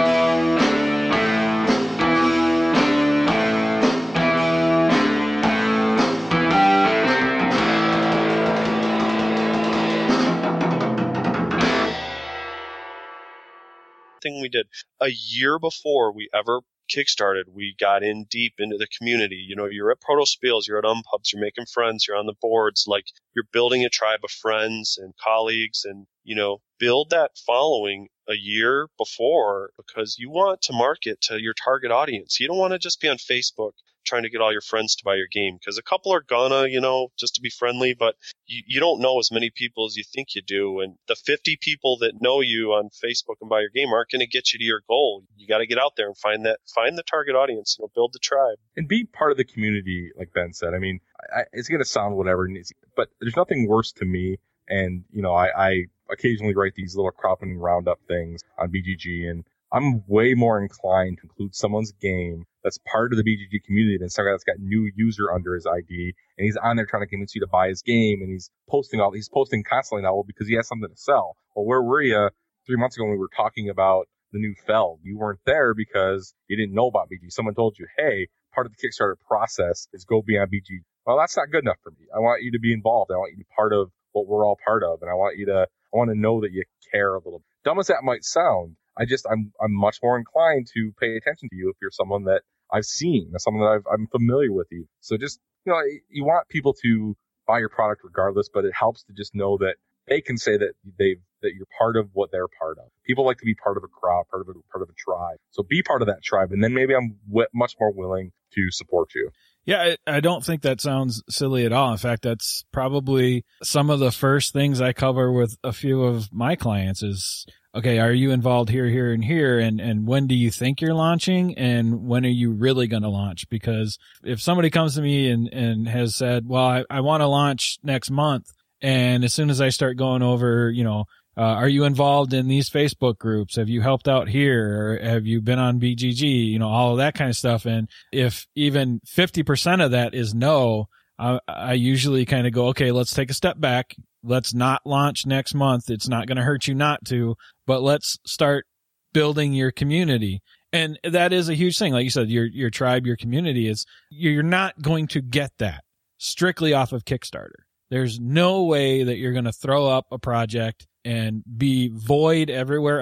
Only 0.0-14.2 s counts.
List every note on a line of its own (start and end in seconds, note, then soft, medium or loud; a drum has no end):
0.00 0.55 E2 medium
0.00 0.57 E3 medium
0.00 0.57 E4 loud
0.05 open hi-hat medium
0.57 1.09 D2 medium
0.57 1.10 D3 medium
0.57 1.11 D4 loud
0.57 snare loud
0.57 open hi-hat soft
1.11 1.63 A1 medium
1.11 1.63 A2 loud
1.11 1.66 A3 loud
1.11 kick loud
1.11 open hi-hat medium
1.65 1.99 A1 medium
1.65 1.93 A2 medium
1.65 snare loud
1.65 open hi-hat medium
1.99 2.71 E2 loud
1.99 2.73 E3 medium
1.99 2.73 E4 medium
1.99 kick loud
2.13 snare soft
2.21 open hi-hat medium
2.73 3.24 D2 loud
2.73 3.26 D3 medium
2.73 3.27 D4 loud
2.73 snare loud
2.73 open hi-hat medium
3.27 3.78 A1 medium
3.27 3.80 A2 medium
3.27 3.81 A3 loud
3.27 kick loud
3.27 open hi-hat medium
3.81 4.14 A1 medium
3.81 4.10 A2 medium
3.81 snare loud
3.81 open hi-hat soft
4.15 4.86 E2 loud
4.15 4.89 E3 medium
4.15 4.89 E4 loud
4.15 kick loud
4.15 snare soft
4.37 open hi-hat medium
4.89 5.40 D2 loud
4.89 5.42 D3 medium
4.89 5.43 D4 medium
4.89 snare loud
4.89 open hi-hat soft
5.43 5.93 A1 medium
5.43 5.96 A2 loud
5.43 5.97 A3 loud
5.43 kick loud
5.43 open hi-hat medium
5.97 6.29 A1 medium
5.97 6.25 A2 medium
5.97 snare loud
5.97 open hi-hat medium
6.31 6.49 E2 medium
6.31 6.50 E3 medium
6.31 6.50 E4 medium
6.31 kick loud
6.50 6.83 G2 medium
6.50 6.84 G3 medium
6.50 6.84 G4 loud
6.50 kick loud
6.50 open hi-hat medium
6.84 7.03 A1 loud
6.84 7.03 A2 loud
6.84 7.04 A3 medium
7.03 7.54 C2 medium
7.03 7.56 C3 medium
7.03 7.57 C4 medium
7.03 snare medium
7.21 kick medium
7.39 mid tom medium
7.50 snare medium
7.56 11.48 A1 medium
7.56 11.51 A2 medium
7.56 11.52 E3 medium
7.56 kick loud
7.56 crash medium
7.60 11.53 A3 loud
7.92 kick medium
7.92 crash soft
8.02 crash soft
8.12 kick medium
8.12 crash soft
8.30 crash soft
8.46 kick medium
8.46 crash soft
8.56 crash soft
8.65 kick medium
8.65 crash medium
8.83 crash soft
9.00 kick medium
9.00 crash soft
9.09 crash soft
9.19 kick medium
9.19 crash soft
9.37 crash soft
9.54 kick medium
9.54 crash soft
9.64 crash medium
9.73 kick medium
9.73 crash medium
9.90 crash soft
10.09 snare medium
10.18 snare medium
10.26 high tom medium
10.43 high tom medium
10.61 high tom medium
10.71 mid tom medium
10.80 mid tom loud
10.98 mid tom medium
11.15 mid tom medium
11.24 mid tom loud
11.34 floor tom loud
11.51 floor tom loud
11.58 11.80 A1 medium
11.58 11.80 A2 medium
11.58 11.81 E3 medium
11.58 11.82 A3 loud
11.58 kick loud
11.58 snare loud
11.58 crash loud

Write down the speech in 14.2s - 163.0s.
thing we did a year before we ever kickstarted, we got in deep into the community. You know, you're at Protospiels, you're at Unpubs, you're making friends, you're on the boards, like you're building a tribe of friends and colleagues and, you know, build that following a year before because you want to market to your target audience. You don't want to just be on Facebook trying to get all your friends to buy your game because a couple are gonna, you know, just to be friendly, but you, you don't know as many people as you think you do. And the 50 people that know you on Facebook and buy your game aren't going to get you to your goal. You got to get out there and find that, find the target audience, you know, build the tribe. and be part of the community, like Ben said. I mean, I, it's going to sound whatever, but there's nothing worse to me. And you know, I, I occasionally write these little crowdfunding roundup things on BGG, and I'm way more inclined to include someone's game that's part of the BGG community than some guy that's got new user under his ID, and he's on there trying to convince you to buy his game, and he's posting all he's posting constantly now because he has something to sell. Well, where were you three months ago when we were talking about the new Feld? You weren't there because you didn't know about BG. Someone told you, hey, part of the Kickstarter process is go beyond BG. Well, that's not good enough for me. I want you to be involved. I want you to be part of what we're all part of. And I want you to, I want to know that you care a little. Dumb as that might sound, I just, I'm, I'm much more inclined to pay attention to you if you're someone that I've seen, someone that I've, I'm familiar with you. So just, you know, you want people to buy your product regardless, but it helps to just know that they can say that they've, that you're part of what they're part of. People like to be part of a crowd, part of a, part of a tribe. So be part of that tribe. And then maybe I'm w- much more willing to support you. Yeah, I, I don't think that sounds silly at all. In fact, that's probably some of the first things I cover with a few of my clients is, okay, are you involved here, here, and here? And, and when do you think you're launching? And when are you really going to launch? Because if somebody comes to me and, and has said, well, I, I want to launch next month. And as soon as I start going over, you know, uh, are you involved in these Facebook groups? Have you helped out here? Or have you been on BGG? You know, all of that kind of stuff. And if even 50% of that is no, I, I usually kind of go, okay, let's take a step back. Let's not launch next month. It's not going to hurt you not to, but let's start building your community. And that is a huge thing. Like you said, your, your tribe, your community is, you're not going to get that strictly off of Kickstarter. There's no way that you're going to throw up a project and be void everywhere